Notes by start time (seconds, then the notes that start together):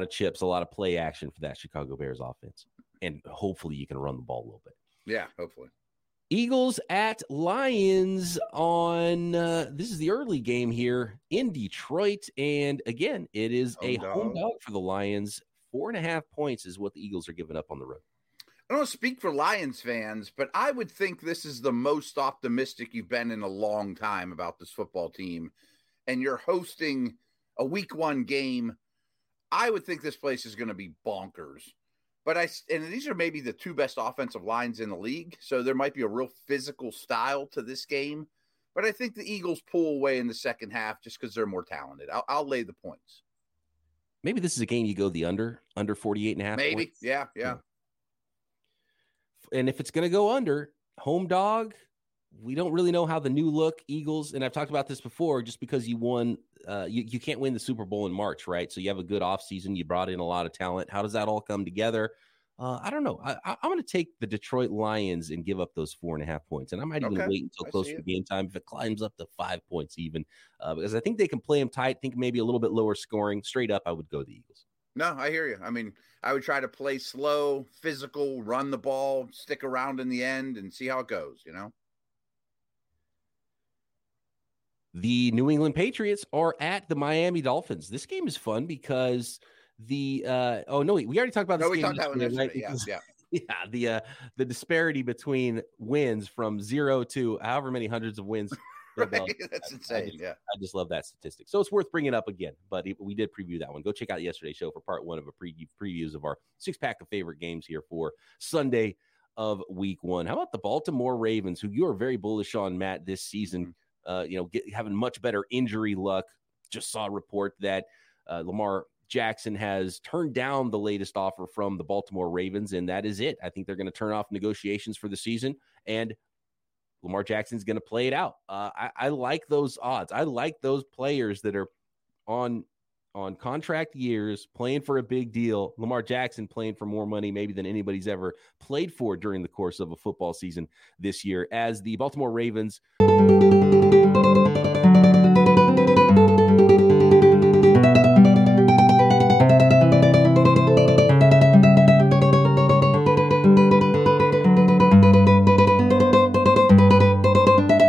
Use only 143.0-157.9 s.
Already playing: G2
143.08 A4
143.18 G3
143.29 G4
143.41 G4
143.51 G4
143.61 D3
143.72 G4
143.82 G4
143.92 G4
144.03 G3
144.15 C5
144.23 C5
144.35 C5
144.45 D3
144.55 D5
144.64 D5
144.75 D5
144.83 F#3
144.94 D5
145.03 D5
145.14 D5
145.24 F#4
145.35 B4
145.46 B4
145.57 B4
145.68 C4
145.77 B4
145.87 B4
145.96 B4
146.08 G2
146.16 A4
146.28 A4
146.38 A4
146.48 G3
146.58 G4
146.69 G4
146.78 G4
146.90 D3
147.00 G4
147.11 G4
147.22 G4
147.32 G3
147.42 G4
147.53 G4
147.63 G4
147.75 B2
147.83 E5
147.95 E5
148.04 E5
148.16 G3
148.25 D5
148.36 D5
148.46 D5
148.57 G4
148.68 G5
148.78 G5
148.89 G5
148.99 B4
149.10 F#5
149.20 F#5
149.30 F#5
149.40 C3
149.49 E5
149.60 E5
149.70 E5
149.81 E3
149.92 D5
150.02 D5
150.14 D5
150.25 E4
150.36 C5
150.45 C5
150.56 C5
150.67 A4
150.77 D5
150.88 D5
150.98 D5
151.09 C#3
151.21 E5
151.31 E5
151.41 E5
151.53 G3
151.63 E5
151.77 E5
151.88 E5
152.00 G4
152.11 C#5
152.22 C#5
152.33 C#5
152.45 A#4
152.57 C#5
152.69 C#5
152.82 C#5
152.94 D3
153.06 B4
153.17 B4
153.31 B4
153.44 G3
153.57 B4
153.71 B4
153.81 B4
153.94 D3
154.06 B4
154.20 B4
154.32 B4
154.44 F#3
154.56 B4
154.68 B4
154.80 B4
154.91 G2
155.03 B4
155.13 B4
155.27 B4
155.47 B4
155.58 B4
155.67 B4
155.79 B3
155.90 C5
156.00 C5
156.13 C5
156.34 C5
156.46 C5
156.56 C5
156.69 G2
156.78 B4
156.90 B4
157.00 B4
157.24 C5
157.35 C5
157.47 C5
157.58 D4
157.69 E5
157.80 E5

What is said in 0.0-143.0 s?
of chips, a lot of play action for that Chicago Bears offense, and hopefully you can run the ball a little bit. Yeah, hopefully. Eagles at Lions on uh, this is the early game here in Detroit. And again, it is a dog. home dog for the Lions. Four and a half points is what the Eagles are giving up on the road. I don't speak for Lions fans, but I would think this is the most optimistic you've been in a long time about this football team. And you're hosting a week one game. I would think this place is going to be bonkers. But I and these are maybe the two best offensive lines in the league, so there might be a real physical style to this game. But I think the Eagles pull away in the second half just because they're more talented. I'll, I'll, lay the points. Maybe this is a game you go the under, under 48 and a half. Maybe. Points. Yeah, yeah. And if it's going to go under, home dog, we don't really know how the new look Eagles, and I've talked about this before, just because you won, uh, you, you can't win the Super Bowl in March, right? So you have a good offseason. You brought in a lot of talent. How does that all come together? Uh, I don't know. I, am going to take the Detroit Lions and give up those four and a half points, and I might even okay. wait until close to game time if it climbs up to five points even, uh, because I think they can play them tight. Think maybe a little bit lower scoring. Straight up, I would go the Eagles. No, I hear you. I mean, I would try to play slow, physical, run the ball, stick around in the end, and see how it goes. You know. The New England Patriots are at the Miami Dolphins. This game is fun because the uh, oh no, we already talked about this. No, we talked about right? Yeah, yeah. yeah, the uh, the disparity between wins from zero to however many hundreds of wins. right. That's insane. I just, yeah, I just love that statistic. So it's worth bringing up again. But we did preview that one. Go check out yesterday's show for part one of a preview previews of our six pack of favorite games here for Sunday of Week One. How about the Baltimore Ravens, who you are very bullish on, Matt, this season? Mm-hmm uh, you know, get, having much better injury luck. Just saw a report that uh, Lamar Jackson has turned down the latest offer from the Baltimore Ravens, and that is it. I think they're going to turn off negotiations for the season, and Lamar Jackson's going to play it out. Uh, I, I, like those odds. I like those players that are on on contract years playing for a big deal. Lamar Jackson playing for more money maybe than anybody's ever played for during the course of a football season this year. As the Baltimore Ravens